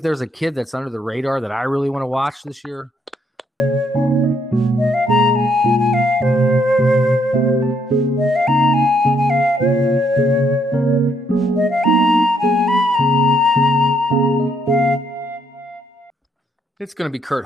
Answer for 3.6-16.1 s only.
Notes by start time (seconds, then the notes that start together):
Already playing: C3 C#3 A#3 G#4 C#5
3.94 C#3 A#3 C4 D#4 G#5
4.24 D#5
4.51 B2 G#3 A#3 F#4
4.79 D#5
4.94 F5
5.08 B2 G#3 A#3 G#4 A#5
5.30 A#5
5.36 G#5
5.64 B2 G#3 A#3 F4
5.79 G#5
5.93 F5
6.20 B2 C3 A3 G4 C5
6.78 B2 C3 A3 G4
7.33 C3 A3 B3 G4 E5
7.62 A5
7.90 C#3 A#3 C4 G#4
8.18 D#5
8.36 F5
8.47 C#3 A#3 C4 D#4 A#5
8.74 G#5
9.05 C#3 A#3 C4 G#4
9.17 G#5
9.30 F5
9.59 C3 C#3 A#3 F4 C#5
10.17 C3 C#3 A#3 G#4
10.72 C#3 A#3 C4 A#4
11.29 F#3 A#3 B3 G#4
11.57 D#5
11.71 F5
11.84 F#3 A#3 B3 D#4 A#5
12.39 F#3 B3 G#5
12.43 A#3 G#4
12.68 B5
12.95 C#3 A#5
12.99 A#3 C4 G#4
13.55 C#3 A#3 C4 G#4
14.10 C#3 A#3 C4 G#4 F5
14.40 D#5
14.67 C#3 A#3 C4 G#4 F5